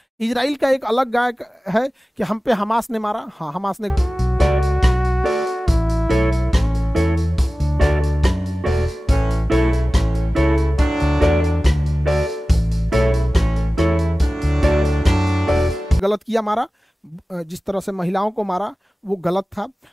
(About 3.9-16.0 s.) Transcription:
3.97 trombone F#4, kick, closed hi-hat
4.19 fingered electric bass B1, closed hi-hat
4.39 fingered electric bass C#2, upright piano F#4 A4 D5, clean electric guitar F#4 A4 D5, kick, cross-stick, closed hi-hat
4.60 muted clean electric guitar stroke, closed hi-hat
4.83 fingered electric bass B1, kick, cross-stick, closed hi-hat
5.05 closed hi-hat
5.24 clean electric guitar F#4 A4 D5, upright piano F#4 A4 D5, open hi-hat
5.46 upright piano A4 D5, closed hi-hat
5.68 fingered electric bass A1, trombone E4, kick, closed hi-hat
5.89 closed hi-hat
6.09 fingered electric bass B1, upright piano E4 A4 C#5, clean electric guitar E4 A4 C#5, closed hi-hat
6.32 closed hi-hat
6.53 fingered electric bass A1, trombone C#4, kick, cross-stick, closed hi-hat
6.75 upright piano A4 C#5, closed hi-hat
6.95 fingered electric bass E2, clean electric guitar E4 A4 C#5, upright piano E4 A4 C#5, closed hi-hat
7.17 closed hi-hat
7.38 trombone D4, kick, closed hi-hat
7.60 fingered electric bass D2, closed hi-hat
7.80 fingered electric bass D2, clean electric guitar F#4 A4 D5, upright piano F#4 A4 D5, kick, cross-stick, closed hi-hat
8.01 muted clean electric guitar stroke, closed hi-hat
8.24 fingered electric bass F#2, kick, cross-stick, closed hi-hat
8.46 closed hi-hat
8.64 fingered electric bass E1, clean electric guitar F#4 A4 D5, upright piano F#4 A4 D5, open hi-hat
8.88 closed hi-hat
9.09 fingered electric bass A1, horn section A2 E3 C#4, kick, closed hi-hat
9.30 closed hi-hat
9.50 fingered electric bass B1, horn section C#3 A3 E4, clean electric guitar E4 A4 C#5, upright piano E4 A4 C#5, closed hi-hat
9.73 closed hi-hat
9.93 fingered electric bass A1, horn section A2 E3 C#4, kick, cross-stick, closed hi-hat
10.15 upright piano A4 C#5, closed hi-hat
10.35 fingered electric bass C#2, horn section C#3 A3 E4, clean electric guitar E4 A4 C#5, upright piano E4 A4 C#5, closed hi-hat
10.58 closed hi-hat
10.78 horn section A2 F#3 D4, kick, closed hi-hat
11.00 fingered electric bass D2, closed hi-hat
11.21 fingered electric bass E2, clean electric guitar F#4 A4 D5, upright piano F#4 A4 D5, kick, cross-stick, closed hi-hat
11.42 muted clean electric guitar stroke, closed hi-hat
11.64 fingered electric bass D2, kick, cross-stick, closed hi-hat
11.86 closed hi-hat
12.06 clean electric guitar F#4 A4 D5, upright piano F#4 A4 D5, open hi-hat
12.29 upright piano A4 D5, closed hi-hat
12.50 fingered electric bass A1, kick, closed hi-hat
12.71 closed hi-hat
12.92 fingered electric bass B1, horn section C#3 A3 E4, upright piano E4 A4 C#5, clean electric guitar E4 A4 C#5, closed hi-hat
13.14 closed hi-hat
13.34 fingered electric bass A1, horn section A2 E3 C#4, kick, cross-stick, closed hi-hat
13.56 upright piano A4 C#5, closed hi-hat
13.77 fingered electric bass E2, horn section C#3 A3 E4, upright piano E4 A4 C#5, clean electric guitar E4 A4 C#5, cross-stick, closed hi-hat
13.99 closed hi-hat
14.20 horn section A2 F#3 D4, kick, closed hi-hat
14.41 fingered electric bass D2, closed hi-hat
14.63 fingered electric bass D2, upright piano F#4 A4 D5, clean electric guitar F#4 A4 D5, kick, closed hi-hat
14.84 muted clean electric guitar stroke, closed hi-hat
15.05 fingered electric bass F#2, horn section A2 F#3 D4, kick, cross-stick, closed hi-hat
15.27 closed hi-hat
15.47 fingered electric bass E1, upright piano F#4 A4 D5, clean electric guitar F#4 A4 D5, open hi-hat
15.70 closed hi-hat
15.91 fingered electric bass A1, kick, closed hi-hat

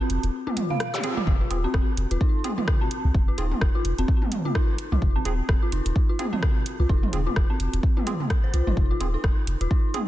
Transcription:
0.00 synth bell C4
0.10 sub bass F1, closed hi-hat
0.23 sub bass D#1, closed hi-hat
0.47 synth bell F4, high tom
0.57 closed hi-hat, mid tom
0.70 synth bell F5, high tom
0.80 cross-stick, closed hi-hat
0.94 synth bell G4, zap
1.04 synth stab C4 F4 G#4, closed hi-hat
1.17 synth bell F4, mid tom
1.27 sub bass F1, kick
1.41 synth bell F4
1.50 sub bass D#1, synth stab C4 F4 G#4, closed hi-hat
1.64 synth bell C4
1.74 sub bass F1, kick, cross-stick
1.97 sub bass F1, closed hi-hat
2.11 sub bass D#1, synth bell F4, closed hi-hat
2.21 synth bell D#4, kick
2.44 synth stab C4 F4 G#4, closed hi-hat, high tom
2.58 synth bell F4, mid tom
2.68 kick, cross-stick
2.81 synth bell C4
2.91 closed hi-hat
3.05 sub bass C2
3.14 sub bass F1, kick
3.28 synth bell F4
3.38 sub bass D#1, synth stab C4 F4 G#4, synth bell D#4, closed hi-hat
3.52 high tom
3.61 sub bass F1, kick, cross-stick
3.75 synth bell F4
3.85 sub bass F1, closed hi-hat
3.98 sub bass D#1, synth bell C4, closed hi-hat
4.08 kick
4.22 high tom
4.32 closed hi-hat, mid tom
4.45 synth bell F4, high tom
4.55 synth bell D#4, kick, cross-stick
4.78 closed hi-hat
4.92 sub bass C2, synth bell F4, mid tom
5.02 sub bass F1, kick
5.16 synth bell C4
5.25 sub bass D#1, synth stab C4 F4 G#4, closed hi-hat
5.49 sub bass F1, kick, cross-stick
5.63 synth bell F4
5.72 sub bass F1, synth bell D#4, closed hi-hat
5.86 sub bass D#1, closed hi-hat
5.96 kick
6.09 synth bell F4
6.19 synth stab C4 F4 G#4, closed hi-hat, high tom
6.33 synth bell C4, mid tom
6.43 kick, cross-stick
6.66 closed hi-hat
6.80 sub bass C2, synth bell F4
6.89 sub bass F1, synth bell D#4, kick
7.03 mid tom
7.13 sub bass D#1, synth stab C4 F4 G#4, closed hi-hat
7.27 synth bell F4, high tom
7.36 sub bass F1, kick, cross-stick
7.50 synth bell C4
7.60 sub bass F1, closed hi-hat
7.74 sub bass D#1, closed hi-hat
7.83 kick
7.97 synth bell F4, high tom
8.07 synth stab C4 F4 G#4, closed hi-hat, mid tom
8.20 high tom
8.30 kick, cross-stick, closed hi-hat
8.44 synth bell C5
8.54 sub bass C2, synth bell F4, closed hi-hat
8.67 sub bass G#1, synth bell D#4, mid tom
8.77 sub bass F1, kick
8.91 synth bell F4
9.00 sub bass D#1, synth stab C4 F4 G#4, closed hi-hat
9.14 synth bell D#4
9.24 sub bass F1, kick, cross-stick
9.47 sub bass F1, closed hi-hat
9.61 sub bass D#1, synth bell F4, closed hi-hat
9.71 synth bell D#4, kick
9.94 synth stab C4 F4 G#4, closed hi-hat, high tom

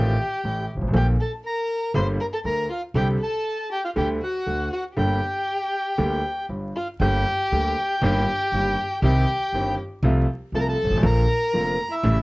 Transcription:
Already playing: upright bass A1, grand piano A1 A2 D#3 A3 C4 F4, violin G4, bandoneon G5
0.44 upright bass A1, grand piano A1 A2
0.75 upright bass G1, grand piano G1
0.81 upright bass G#1, grand piano G#1
0.87 upright bass A1, grand piano A1
0.93 upright bass A#1, grand piano A#1 A#2 D3 F3 A#3 F4, violin G4, bandoneon G5
1.20 violin A4, bandoneon A5
1.45 violin A#4, bandoneon A#5
1.94 upright bass G1, grand piano G1 G2 D3 G3 A#3 G4, violin C5, bandoneon C6
2.20 violin A#4, bandoneon A#5
2.33 violin A4, bandoneon A5
2.44 upright bass D2, grand piano D2 D3, violin A#4, bandoneon A#5
2.70 violin F4, bandoneon F5
2.94 upright bass C2, grand piano C2 C3 D3 G3 C4 G4, violin G4, bandoneon G5
3.20 violin A4, bandoneon A5
3.72 violin G4, bandoneon G5
3.84 violin F4, bandoneon F5
3.96 upright bass D2, grand piano D2 D3 G3 A3 G4, violin G4, bandoneon G5
4.22 violin F#4, bandoneon F#5
4.46 upright bass D2, grand piano D2 D3
4.73 violin F#4, bandoneon F#5
4.97 upright bass G1, grand piano G1 G2 D3 G3 A#3 G4, violin G4, bandoneon G5
5.98 upright bass D2, grand piano D2 D3 G3 A#3 G4
6.49 upright bass G1, grand piano G1 G2
6.76 violin F4, bandoneon F5
7.00 upright bass G1, grand piano G1 G2 D3 G3 A#3 G4, violin G4, bandoneon G5
7.51 upright bass D2, grand piano D2 D3 G3 A#3 G4
8.01 upright bass G1, grand piano G1 G2 D#3 G3 A#3 G4, violin G4, bandoneon G5
8.52 upright bass G1, grand piano G1 G2 D#3 G3 A#3 G4
9.02 upright bass C2, grand piano C2 C3 D#3 G3 C4 G4, violin G4, bandoneon G5
9.53 upright bass G1, grand piano G1 G2 D#3 G3 C4 G4
10.03 upright bass C2, grand piano C2 C3 F3 A3 F4
10.52 upright bass C2, grand piano C2 C3 F3 A3 F4, violin A4, bandoneon A5
10.60 violin A#4, bandoneon A#5
10.69 violin A4, bandoneon A5
10.83 upright bass G1, grand piano G1
10.90 upright bass G#1, grand piano G#1
10.96 upright bass A1, grand piano A1
11.03 upright bass A#1, grand piano A#1 A#2 D3 F3 A#3 F4, violin A#4, bandoneon A#5
11.53 upright bass F1, grand piano F1 F2 D3 F3 A#3 F4
11.91 violin E4, bandoneon E5
12.03 upright bass A1, grand piano A1 A2 C#3 G3 A3 E4

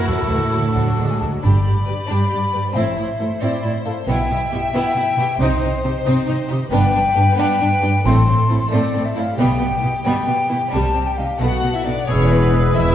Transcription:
Already playing: violin section E4 F#4
0.07 double bass section D2, cello section A2, viola section F#3 A3, french horn section F#4, oboe A4, violin section A4
0.31 double bass section D2, viola section E3
0.53 double bass section D2, viola section F#3
0.74 double bass section D2, viola section F#3, violin section D4, flute F#5
0.99 double bass section D2, viola section G#3
1.09 flute G#5
1.19 double bass section D2, viola section F#3, flute A5
1.42 double bass section G1, cello section G2, violin section D4 D5, viola section G4, flute B5
1.65 cello section G2, violin section G4, viola section G4
1.86 cello section G2, viola section G4, violin section B4
2.07 cello section G2, violin section D4, viola section G4, flute B5
2.29 cello section G2, violin section G4, viola section G4
2.52 cello section G2, viola section G4, violin section B4
2.74 double bass section A1, cello section A2, violin section C4 C5, viola section E4, flute E5
2.97 cello section A2, violin section E4, viola section E4
3.19 cello section A2, viola section E4, violin section A4
3.41 cello section A2, violin section C4, viola section E4, flute D5
3.63 cello section A2, violin section E4, viola section E4
3.73 flute E5
3.85 cello section A2, viola section E4, violin section A4, flute F5
4.07 double bass section B1, cello section B2, violin section B3 E5, viola section E4, flute G5
4.30 cello section B2, violin section E4, viola section E4
4.52 cello section B2, viola section E4, violin section G4
4.73 cello section B2, violin section B3, viola section E4, flute G5
4.96 cello section B2, viola section E4, violin section E4
5.18 cello section B2, viola section E4, violin section G4
5.39 double bass section C2, cello section C3, violin section C4 C5, viola section D#4, flute C5
5.62 cello section C3, violin section D#4, viola section D#4
5.84 cello section C3, viola section D#4, violin section G4
6.05 cello section C3, violin section C4, viola section D#4
6.26 cello section C3, viola section D#4, violin section D#4
6.48 cello section C3, viola section D#4, violin section G4
6.70 double bass section G1, cello section G2, violin section B3 B4, viola section D4, flute G5
6.92 cello section G2, violin section D4, viola section D4
7.14 cello section G2, viola section D4, violin section G4
7.36 cello section G2, violin section B3, viola section D4, flute G5
7.60 cello section G2, violin section D4, viola section D4
7.81 cello section G2, viola section D4, violin section G4
8.05 double bass section A1, cello section A2, violin section A3 A4, viola section C4, flute C6
8.27 cello section A2, violin section C4, viola section C4
8.50 cello section A2, viola section C4, violin section E4
8.70 cello section A2, violin section A3, viola section C4, flute D5
8.94 cello section A2, violin section C4, viola section C4
9.05 flute E5
9.16 cello section A2, viola section C4, violin section E4, flute F5
9.38 double bass section B1, cello section B2, violin section G3 G4, viola section B3, flute G5
9.60 cello section B2, viola section B3, violin section B3
9.80 cello section B2, viola section B3, violin section E4
10.03 cello section B2, violin section G3, viola section B3, flute G5
10.26 cello section B2, violin section B3, viola section B3
10.49 cello section B2, viola section B3, violin section E4
10.71 double bass section C2, cello section C3, violin section G3, viola section G3, flute A5
10.95 cello section C3, viola section G3, violin section C4
11.07 flute G5
11.17 cello section C3, viola section G3, violin section D#4, flute F5
11.39 double bass section B1, cello section B2, violin section A3 A4 F#5, viola section B3 F#4, flute F#5
11.60 violin section B3, viola section B3
11.65 cello section B2
11.74 viola section E4, violin section E5
11.83 viola section B3 D4, violin section D#4 D5
11.88 cello section B2
12.07 double bass section E1, cello section E2, violin section G#3 B3 C#5, french horn section G#3 E4, viola section C#4, oboe G#4, clarinet G#4, trumpet B4, flute E6
12.29 violin section G#3 B3 B4, viola section B3
12.54 violin section G#3 B3
12.75 double bass section E1, cello section E2, violin section G#3 B3 E5, french horn section G#3 E4, viola section E4, oboe E4, clarinet G#4, trumpet B4, flute E6

